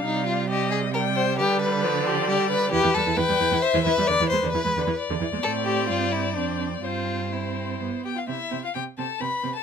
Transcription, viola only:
\new Staff \with { instrumentName = "Viola" } { \clef bass \time 3/4 \key g \phrygian \tempo 4 = 133 g2 g4 | g4 f8 f8 g4 | \key e \phrygian e16 e16 g16 e16 e16 g16 e16 e16 r16 e16 e16 g16 | d16 e16 gis16 d16 e16 gis16 d16 e16 r16 d16 e16 gis16 |
c'2 c'4 | c'4 c'4 b8 r8 | c'8 c'8 c'8 c'8 c'8 c'8 | }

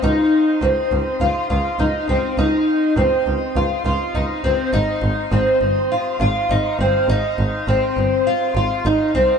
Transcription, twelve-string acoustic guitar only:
\new Staff \with { instrumentName = "Twelve-string acoustic guitar" } { \time 4/4 \key aes \major \tempo 4 = 102 ees'4 c'4 f'8 f'8 ees'8 c'8 | ees'4 c'4 f'8 f'8 ees'8 c'8 | ees'4 c'4 f'8 f'8 ees'8 c'8 | ees'4 c'4 f'8 f'8 ees'8 c'8 | }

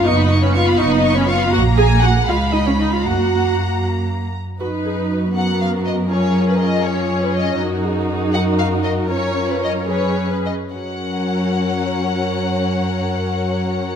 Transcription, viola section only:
\new Staff \with { instrumentName = "Viola section" } { \time 6/8 \key fis \major \tempo 4. = 79 << { dis'8. cis'16 eis'8 dis'8. cis'16 eis'8 | fis'8 gis'8 fis'8 eis'8 dis'16 cis'16 dis'16 eis'16 | fis'4. r4. | fis'8 gis'8 fis'2 |
eis'2. | fis'8 gis'8 gis'8 fis'4. | eis'4. gis'4 r8 | fis'2.~ |
fis'2. | } \\ { r2. | r2. | r2. | dis'4. b4. |
cis'4. cis'4. | dis'2. | cis'4. cis'4 r8 | cis'2.~ |
cis'2. | } >> }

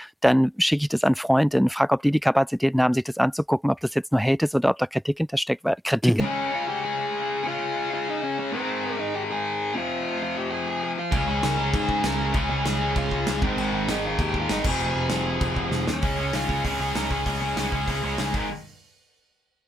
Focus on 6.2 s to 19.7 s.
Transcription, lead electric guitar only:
\new Staff \with { instrumentName = "Lead electric guitar" } { \time 4/4 \key des \lydian \tempo 4 = 196 <des' des''>4 <f' f''>8 <g' g''>8 <aes' aes''>2 | <f' f''>4. <f' f''>8 <ees' ees''>8 <des' des''>8 <des' des''>8 <c' c''>8~ | <c' c''>4 <ees' ees''>8 <g' g''>8 <aes' aes''>4. <f' f''>8~ | <f' f''>4 <f' f''>8 <g' g''>8 <aes' aes''>8 <aes' aes''>8 <aes' aes''>8 <f' f''>8~ |
<f' f''>8 <aes' aes''>8 <bes' bes''>8 <bes' bes''>8 <aes' aes''>4 <bes' bes''>4 | <aes' aes''>8 <aes' aes''>8 <aes' aes''>4 <f' f''>4 r8 <c' c''>8~ | <c' c''>4 <ees' ees''>8 <f' f''>8 \tuplet 3/2 { <g' g''>4 <f' f''>8 } <ees' ees''>8 <aes' aes''>8~ | <aes' aes''>2.~ <aes' aes''>8 <des' des''>8~ |
<des' des''>4 <f' f''>4 <aes' aes''>4 <bes' bes''>8 <aes' aes''>8~ | <aes' aes''>2. r4 | r1 | }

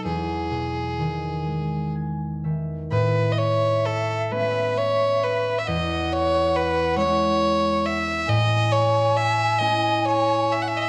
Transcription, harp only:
<<
  \new Staff \with { instrumentName = "Harp" } { \time 6/8 \key a \lydian \tempo 4. = 44 r2 gis''8 e''8 | r2. | r2. | r2. | }
  \new Staff \with { instrumentName = "Harp" } { \clef bass \time 6/8 \key a \lydian e,8 b,8 dis8 gis4 dis8 | a,4. <a b cis'>4. | e,4. <gis cis' e'>4. | a,4. <a cis' e'>4. | }
>>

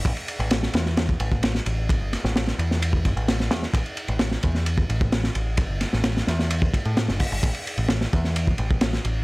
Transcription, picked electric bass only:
\new Staff \with { instrumentName = "Picked electric bass" } { \clef bass \time 4/4 \key c \major \tempo 4 = 130 a,,16 r8 a,,8 r16 e,8. r16 a,,8. r16 a,,8~ | a,,16 g,,16 r16 a,,8 r16 e,4 g,,16 a,,8. e,16 r16 | a,,16 r8 a,,8 r16 e,8. r16 a,,8. r16 a,,8~ | a,,16 g,,16 r16 a,,8 r16 e,8. r8 a,8 g,,16 r16 g,,16 |
a,,16 r8 a,,8 r16 e,8. r16 a,,8. r16 a,,8 | }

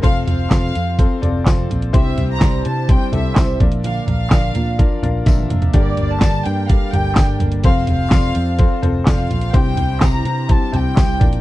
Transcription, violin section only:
\new Staff \with { instrumentName = "Violin section" } { \time 4/4 \key c \mixolydian \tempo 4 = 126 f''8 f''2 r4. | e''8. bes''8. a''8 g''8 e''4 r8 | f''8 f''2 r4. | d''8. a''8. g''8 f''8 g''4 r8 |
f''8 f''2 r8 f''4 | g''4 bes''4 a''8 g''4. | }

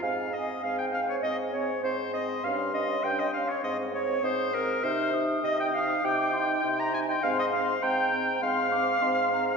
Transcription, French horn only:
\new Staff \with { instrumentName = "French horn" } { \time 4/4 \key aes \major \tempo 4 = 100 c'8 c'8 c'8 c'8 c'8 c'8 c'8 c'8 | des'8 des'8 des'8 des'8 c'8 c'8 c'8 c'8 | \key c \minor ees'8 ees'8 ees'8 ees'8 ees'8 ees'8 ees'8 ees'8 | c'8 c'8 c'8 c'8 c'8 c'8 c'8 c'8 | }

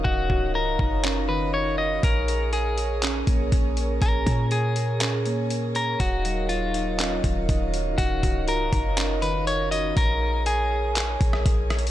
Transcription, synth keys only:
\new Staff \with { instrumentName = "Synth keys" } { \time 4/4 \key ees \minor \tempo 4 = 121 <ees des' ees' ges' ees''>8 ges'8 f'8 ees'8 des'8 ees8 ees''8 ges'8 | aes''8 des''8 bes'8 aes'8 des'8 bes8 aes''8 des''8 | aes''8 des''8 bes'8 aes'8 des'8 bes8 aes''8 des''8 | ees''8 ges8 f'8 ees'8 des'8 ees8 ees''8 ges'8 |
ees''8 ges'8 f'8 ees'8 des'8 ees8 ees''8 ges'8 | r1 | }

